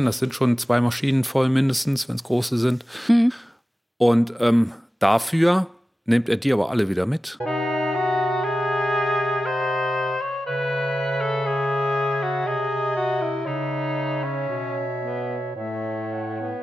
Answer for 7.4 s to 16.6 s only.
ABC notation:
X:1
M:3/4
L:1/16
Q:1/4=60
K:C#m
V:1 name="Soprano saxophone"
f4 f4 f3 z | e4 e4 d4 | e8 e2 f2 |]
V:2 name="Clarinet"
d4 d4 d3 z | c4 c4 d4 | c8 c4 |]
V:3 name="Tenor saxophone"
D2 F2 G4 ^B3 c | B3 A G3 F G2 F E | D3 C3 B, z A,3 B, |]
V:4 name="Bass clarinet" clef=bass
^B,,8- B,,3 z | C,8 ^B,,4 | C,4 B,,4 A,,4 |]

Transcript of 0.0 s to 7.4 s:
Das sind schon zwei Maschinen voll mindestens, wenn es große sind. Mhm. Und ähm, dafür nimmt er die aber alle wieder mit.